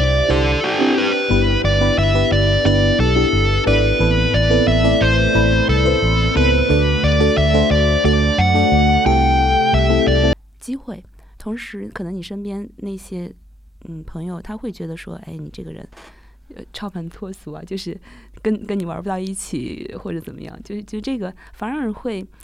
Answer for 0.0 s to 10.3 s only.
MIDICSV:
0, 0, Header, 1, 4, 480
1, 0, Start_track
1, 0, Key_signature, 1, "major"
1, 0, Tempo, 674157
1, 929, Time_signature, 4, 2, 24, 8
1, 7355, End_track
2, 0, Start_track
2, 0, Title_t, "Lead electric guitar"
2, 0, Program_c, 0, 29
2, 0, Note_on_c, 0, 74, 92
2, 216, Note_on_c, 0, 69, 92
2, 421, Note_off_c, 0, 74, 0
2, 452, Note_on_c, 0, 67, 72
2, 664, Note_off_c, 0, 69, 0
2, 696, Note_on_c, 0, 71, 89
2, 785, Note_off_c, 0, 67, 0
2, 1144, Note_off_c, 0, 71, 0
2, 1174, Note_on_c, 0, 74, 87
2, 1395, Note_off_c, 0, 74, 0
2, 1413, Note_on_c, 0, 76, 93
2, 1634, Note_off_c, 0, 76, 0
2, 1654, Note_on_c, 0, 74, 89
2, 1886, Note_off_c, 0, 74, 0
2, 1894, Note_on_c, 0, 74, 98
2, 2115, Note_off_c, 0, 74, 0
2, 2136, Note_on_c, 0, 69, 102
2, 2584, Note_off_c, 0, 69, 0
2, 2615, Note_on_c, 0, 71, 97
2, 3092, Note_on_c, 0, 74, 97
2, 3106, Note_off_c, 0, 71, 0
2, 3328, Note_off_c, 0, 74, 0
2, 3331, Note_on_c, 0, 76, 103
2, 3573, Note_on_c, 0, 72, 98
2, 3577, Note_off_c, 0, 76, 0
2, 4050, Note_off_c, 0, 72, 0
2, 4053, Note_on_c, 0, 69, 104
2, 4531, Note_off_c, 0, 69, 0
2, 4534, Note_on_c, 0, 71, 93
2, 5012, Note_on_c, 0, 74, 98
2, 5026, Note_off_c, 0, 71, 0
2, 5248, Note_off_c, 0, 74, 0
2, 5251, Note_on_c, 0, 76, 106
2, 5488, Note_off_c, 0, 76, 0
2, 5491, Note_on_c, 0, 74, 96
2, 5713, Note_off_c, 0, 74, 0
2, 5732, Note_on_c, 0, 74, 103
2, 5970, Note_on_c, 0, 78, 110
2, 5978, Note_off_c, 0, 74, 0
2, 6448, Note_off_c, 0, 78, 0
2, 6451, Note_on_c, 0, 79, 111
2, 6935, Note_on_c, 0, 76, 98
2, 6944, Note_off_c, 0, 79, 0
2, 7171, Note_off_c, 0, 76, 0
2, 7174, Note_on_c, 0, 74, 100
2, 7355, Note_off_c, 0, 74, 0
2, 7355, End_track
3, 0, Start_track
3, 0, Title_t, "FM electric piano"
3, 0, Program_c, 1, 5
3, 0, Control_c, 1, 64, 127
3, 0, Note_on_c, 1, 48, 62
3, 0, Note_on_c, 1, 62, 74
3, 0, Note_on_c, 1, 64, 62
3, 0, Note_on_c, 1, 67, 61
3, 0, Note_on_c, 1, 72, 84
3, 0, Note_on_c, 1, 74, 80
3, 182, Note_off_c, 1, 62, 0
3, 183, Note_off_c, 1, 64, 0
3, 185, Note_off_c, 1, 67, 0
3, 186, Note_off_c, 1, 74, 0
3, 203, Note_on_c, 1, 62, 77
3, 205, Note_on_c, 1, 64, 70
3, 208, Note_on_c, 1, 67, 69
3, 212, Note_off_c, 1, 72, 0
3, 212, Note_on_c, 1, 72, 85
3, 541, Note_off_c, 1, 62, 0
3, 542, Note_off_c, 1, 64, 0
3, 544, Note_off_c, 1, 67, 0
3, 546, Note_off_c, 1, 72, 0
3, 562, Note_on_c, 1, 62, 77
3, 564, Note_on_c, 1, 64, 71
3, 569, Note_on_c, 1, 67, 72
3, 571, Note_on_c, 1, 60, 83
3, 901, Note_off_c, 1, 62, 0
3, 902, Note_off_c, 1, 64, 0
3, 904, Note_off_c, 1, 67, 0
3, 905, Note_off_c, 1, 60, 0
3, 922, Note_on_c, 1, 59, 72
3, 925, Note_on_c, 1, 62, 65
3, 926, Note_on_c, 1, 64, 61
3, 927, Note_on_c, 1, 43, 57
3, 929, Note_on_c, 1, 67, 66
3, 931, Note_on_c, 1, 71, 80
3, 940, Control_c, 1, 64, 0
3, 942, Note_off_c, 1, 48, 0
3, 1045, Control_c, 1, 64, 127
3, 1260, Note_off_c, 1, 59, 0
3, 1262, Note_off_c, 1, 62, 0
3, 1263, Note_off_c, 1, 64, 0
3, 1264, Note_off_c, 1, 67, 0
3, 1265, Note_off_c, 1, 71, 0
3, 1285, Note_on_c, 1, 59, 74
3, 1287, Note_on_c, 1, 62, 68
3, 1290, Note_on_c, 1, 64, 67
3, 1292, Note_on_c, 1, 67, 72
3, 1292, Note_on_c, 1, 71, 78
3, 1510, Note_off_c, 1, 59, 0
3, 1511, Note_off_c, 1, 62, 0
3, 1513, Note_off_c, 1, 64, 0
3, 1514, Note_off_c, 1, 67, 0
3, 1514, Note_off_c, 1, 71, 0
3, 1524, Note_on_c, 1, 59, 73
3, 1525, Note_on_c, 1, 62, 68
3, 1527, Note_on_c, 1, 64, 67
3, 1529, Note_on_c, 1, 67, 70
3, 1532, Note_on_c, 1, 71, 80
3, 1619, Note_off_c, 1, 43, 0
3, 1861, Note_off_c, 1, 59, 0
3, 1862, Note_off_c, 1, 62, 0
3, 1863, Note_off_c, 1, 64, 0
3, 1864, Note_off_c, 1, 67, 0
3, 1866, Note_off_c, 1, 71, 0
3, 1886, Note_on_c, 1, 59, 73
3, 1887, Note_on_c, 1, 62, 66
3, 1889, Note_on_c, 1, 64, 68
3, 1892, Note_on_c, 1, 67, 69
3, 1894, Note_on_c, 1, 71, 84
3, 2223, Note_off_c, 1, 59, 0
3, 2223, Note_off_c, 1, 62, 0
3, 2224, Note_off_c, 1, 64, 0
3, 2226, Note_off_c, 1, 67, 0
3, 2227, Note_off_c, 1, 71, 0
3, 2246, Note_on_c, 1, 59, 76
3, 2247, Note_on_c, 1, 62, 67
3, 2249, Note_on_c, 1, 64, 70
3, 2252, Note_on_c, 1, 67, 69
3, 2254, Note_on_c, 1, 69, 82
3, 2582, Note_off_c, 1, 59, 0
3, 2583, Note_off_c, 1, 62, 0
3, 2584, Note_off_c, 1, 64, 0
3, 2586, Note_off_c, 1, 67, 0
3, 2586, Note_off_c, 1, 69, 0
3, 2604, Note_on_c, 1, 59, 73
3, 2607, Note_on_c, 1, 62, 67
3, 2609, Note_on_c, 1, 64, 67
3, 2611, Note_on_c, 1, 67, 63
3, 2614, Note_on_c, 1, 74, 81
3, 2830, Note_off_c, 1, 59, 0
3, 2831, Note_off_c, 1, 62, 0
3, 2832, Note_off_c, 1, 64, 0
3, 2833, Note_off_c, 1, 67, 0
3, 2835, Note_off_c, 1, 74, 0
3, 2842, Note_on_c, 1, 59, 71
3, 2844, Note_on_c, 1, 60, 66
3, 2847, Note_on_c, 1, 64, 63
3, 2848, Note_on_c, 1, 45, 63
3, 2849, Note_on_c, 1, 69, 67
3, 2852, Note_on_c, 1, 71, 82
3, 2858, Control_c, 1, 64, 0
3, 2975, Control_c, 1, 64, 127
3, 3180, Note_off_c, 1, 59, 0
3, 3182, Note_off_c, 1, 60, 0
3, 3183, Note_off_c, 1, 64, 0
3, 3184, Note_off_c, 1, 69, 0
3, 3185, Note_off_c, 1, 71, 0
3, 3203, Note_on_c, 1, 59, 72
3, 3206, Note_on_c, 1, 60, 67
3, 3207, Note_on_c, 1, 64, 71
3, 3209, Note_on_c, 1, 69, 71
3, 3211, Note_on_c, 1, 71, 81
3, 3430, Note_off_c, 1, 59, 0
3, 3431, Note_off_c, 1, 60, 0
3, 3431, Note_off_c, 1, 64, 0
3, 3432, Note_off_c, 1, 69, 0
3, 3433, Note_off_c, 1, 71, 0
3, 3443, Note_on_c, 1, 57, 75
3, 3445, Note_on_c, 1, 60, 73
3, 3448, Note_on_c, 1, 64, 66
3, 3449, Note_on_c, 1, 69, 69
3, 3451, Note_on_c, 1, 74, 86
3, 3540, Note_off_c, 1, 45, 0
3, 3781, Note_off_c, 1, 57, 0
3, 3782, Note_off_c, 1, 60, 0
3, 3783, Note_off_c, 1, 64, 0
3, 3784, Note_off_c, 1, 69, 0
3, 3785, Note_off_c, 1, 74, 0
3, 3803, Note_on_c, 1, 57, 76
3, 3805, Note_on_c, 1, 60, 67
3, 3807, Note_on_c, 1, 64, 71
3, 3810, Note_on_c, 1, 69, 69
3, 3812, Note_on_c, 1, 83, 85
3, 4141, Note_off_c, 1, 57, 0
3, 4142, Note_off_c, 1, 60, 0
3, 4143, Note_off_c, 1, 64, 0
3, 4144, Note_off_c, 1, 69, 0
3, 4145, Note_off_c, 1, 83, 0
3, 4163, Note_on_c, 1, 71, 74
3, 4164, Note_on_c, 1, 60, 71
3, 4167, Note_on_c, 1, 64, 70
3, 4168, Note_on_c, 1, 69, 67
3, 4172, Note_on_c, 1, 72, 81
3, 4501, Note_off_c, 1, 71, 0
3, 4502, Note_off_c, 1, 60, 0
3, 4503, Note_off_c, 1, 64, 0
3, 4503, Note_off_c, 1, 69, 0
3, 4505, Note_off_c, 1, 72, 0
3, 4520, Note_on_c, 1, 59, 70
3, 4523, Note_on_c, 1, 60, 68
3, 4526, Note_on_c, 1, 64, 68
3, 4527, Note_on_c, 1, 69, 67
3, 4531, Note_on_c, 1, 71, 84
3, 4748, Note_off_c, 1, 59, 0
3, 4749, Note_off_c, 1, 60, 0
3, 4751, Note_off_c, 1, 64, 0
3, 4752, Note_off_c, 1, 69, 0
3, 4753, Note_off_c, 1, 71, 0
3, 4762, Note_on_c, 1, 57, 74
3, 4763, Note_on_c, 1, 62, 66
3, 4766, Note_on_c, 1, 50, 61
3, 4767, Note_on_c, 1, 66, 68
3, 4769, Note_on_c, 1, 69, 67
3, 4771, Note_on_c, 1, 74, 81
3, 4778, Control_c, 1, 64, 0
3, 4907, Control_c, 1, 64, 127
3, 5100, Note_off_c, 1, 57, 0
3, 5101, Note_off_c, 1, 62, 0
3, 5103, Note_off_c, 1, 66, 0
3, 5104, Note_off_c, 1, 69, 0
3, 5105, Note_off_c, 1, 74, 0
3, 5123, Note_on_c, 1, 57, 71
3, 5124, Note_on_c, 1, 62, 65
3, 5126, Note_on_c, 1, 66, 68
3, 5128, Note_on_c, 1, 69, 70
3, 5131, Note_on_c, 1, 74, 83
3, 5349, Note_off_c, 1, 57, 0
3, 5350, Note_off_c, 1, 62, 0
3, 5351, Note_off_c, 1, 66, 0
3, 5352, Note_off_c, 1, 69, 0
3, 5353, Note_off_c, 1, 74, 0
3, 5364, Note_on_c, 1, 57, 77
3, 5366, Note_on_c, 1, 62, 72
3, 5368, Note_on_c, 1, 66, 72
3, 5370, Note_on_c, 1, 69, 72
3, 5371, Note_on_c, 1, 72, 84
3, 5459, Note_off_c, 1, 50, 0
3, 5701, Note_off_c, 1, 57, 0
3, 5703, Note_off_c, 1, 62, 0
3, 5703, Note_off_c, 1, 66, 0
3, 5705, Note_off_c, 1, 69, 0
3, 5705, Note_off_c, 1, 72, 0
3, 5725, Note_on_c, 1, 57, 76
3, 5727, Note_on_c, 1, 62, 71
3, 5729, Note_on_c, 1, 66, 67
3, 5732, Note_on_c, 1, 69, 66
3, 5734, Note_on_c, 1, 74, 83
3, 6062, Note_off_c, 1, 57, 0
3, 6063, Note_off_c, 1, 62, 0
3, 6064, Note_off_c, 1, 66, 0
3, 6065, Note_off_c, 1, 69, 0
3, 6066, Note_off_c, 1, 74, 0
3, 6082, Note_on_c, 1, 57, 79
3, 6084, Note_on_c, 1, 62, 68
3, 6085, Note_on_c, 1, 66, 70
3, 6088, Note_on_c, 1, 69, 69
3, 6091, Note_on_c, 1, 74, 82
3, 6420, Note_off_c, 1, 57, 0
3, 6422, Note_off_c, 1, 62, 0
3, 6422, Note_off_c, 1, 66, 0
3, 6424, Note_off_c, 1, 69, 0
3, 6425, Note_off_c, 1, 74, 0
3, 6443, Note_on_c, 1, 57, 74
3, 6445, Note_on_c, 1, 60, 71
3, 6447, Note_on_c, 1, 64, 73
3, 6448, Note_on_c, 1, 48, 64
3, 6450, Note_on_c, 1, 67, 69
3, 6452, Note_on_c, 1, 69, 84
3, 6458, Control_c, 1, 64, 0
3, 6563, Control_c, 1, 64, 127
3, 7004, Note_off_c, 1, 57, 0
3, 7005, Note_off_c, 1, 60, 0
3, 7006, Note_off_c, 1, 64, 0
3, 7008, Note_off_c, 1, 67, 0
3, 7009, Note_off_c, 1, 69, 0
3, 7042, Note_on_c, 1, 57, 72
3, 7044, Note_on_c, 1, 60, 69
3, 7046, Note_on_c, 1, 64, 67
3, 7048, Note_on_c, 1, 67, 70
3, 7050, Note_on_c, 1, 69, 83
3, 7140, Note_off_c, 1, 48, 0
3, 7269, Note_off_c, 1, 57, 0
3, 7270, Note_off_c, 1, 60, 0
3, 7271, Note_off_c, 1, 64, 0
3, 7272, Note_off_c, 1, 67, 0
3, 7273, Note_off_c, 1, 69, 0
3, 7282, Note_on_c, 1, 57, 76
3, 7286, Note_on_c, 1, 60, 70
3, 7288, Note_on_c, 1, 64, 69
3, 7289, Note_on_c, 1, 67, 69
3, 7291, Note_on_c, 1, 69, 80
3, 7355, Note_off_c, 1, 57, 0
3, 7355, Note_off_c, 1, 60, 0
3, 7355, Note_off_c, 1, 64, 0
3, 7355, Note_off_c, 1, 67, 0
3, 7355, Note_off_c, 1, 69, 0
3, 7355, End_track
4, 0, Start_track
4, 0, Title_t, "Fingered electric bass"
4, 0, Program_c, 2, 33
4, 0, Note_on_c, 2, 36, 98
4, 143, Note_off_c, 2, 36, 0
4, 209, Note_on_c, 2, 36, 96
4, 382, Note_off_c, 2, 36, 0
4, 927, Note_on_c, 2, 31, 98
4, 1101, Note_off_c, 2, 31, 0
4, 1169, Note_on_c, 2, 31, 100
4, 1342, Note_off_c, 2, 31, 0
4, 1409, Note_on_c, 2, 31, 111
4, 1582, Note_off_c, 2, 31, 0
4, 1650, Note_on_c, 2, 31, 105
4, 1822, Note_off_c, 2, 31, 0
4, 1890, Note_on_c, 2, 31, 105
4, 2063, Note_off_c, 2, 31, 0
4, 2128, Note_on_c, 2, 35, 98
4, 2301, Note_off_c, 2, 35, 0
4, 2370, Note_on_c, 2, 31, 99
4, 2543, Note_off_c, 2, 31, 0
4, 2611, Note_on_c, 2, 32, 93
4, 2783, Note_off_c, 2, 32, 0
4, 2848, Note_on_c, 2, 33, 114
4, 3022, Note_off_c, 2, 33, 0
4, 3088, Note_on_c, 2, 33, 98
4, 3261, Note_off_c, 2, 33, 0
4, 3329, Note_on_c, 2, 33, 99
4, 3502, Note_off_c, 2, 33, 0
4, 3568, Note_on_c, 2, 33, 93
4, 3741, Note_off_c, 2, 33, 0
4, 3808, Note_on_c, 2, 33, 100
4, 3982, Note_off_c, 2, 33, 0
4, 4050, Note_on_c, 2, 36, 99
4, 4222, Note_off_c, 2, 36, 0
4, 4289, Note_on_c, 2, 33, 107
4, 4462, Note_off_c, 2, 33, 0
4, 4528, Note_on_c, 2, 37, 91
4, 4701, Note_off_c, 2, 37, 0
4, 4769, Note_on_c, 2, 38, 103
4, 4942, Note_off_c, 2, 38, 0
4, 5008, Note_on_c, 2, 38, 99
4, 5181, Note_off_c, 2, 38, 0
4, 5250, Note_on_c, 2, 38, 105
4, 5422, Note_off_c, 2, 38, 0
4, 5487, Note_on_c, 2, 38, 94
4, 5660, Note_off_c, 2, 38, 0
4, 5727, Note_on_c, 2, 38, 96
4, 5901, Note_off_c, 2, 38, 0
4, 5968, Note_on_c, 2, 42, 88
4, 6141, Note_off_c, 2, 42, 0
4, 6207, Note_on_c, 2, 38, 103
4, 6381, Note_off_c, 2, 38, 0
4, 6449, Note_on_c, 2, 36, 108
4, 6794, Note_off_c, 2, 36, 0
4, 6929, Note_on_c, 2, 36, 100
4, 7102, Note_off_c, 2, 36, 0
4, 7170, Note_on_c, 2, 36, 97
4, 7342, Note_off_c, 2, 36, 0
4, 7355, End_track
0, 0, End_of_file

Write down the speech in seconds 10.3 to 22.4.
机会。同时，可能你身边那些嗯朋友，他会觉得说，哎，你这个人。呃，超凡脱俗啊，就是跟跟你玩不到一起，或者怎么样，就是就这个反而会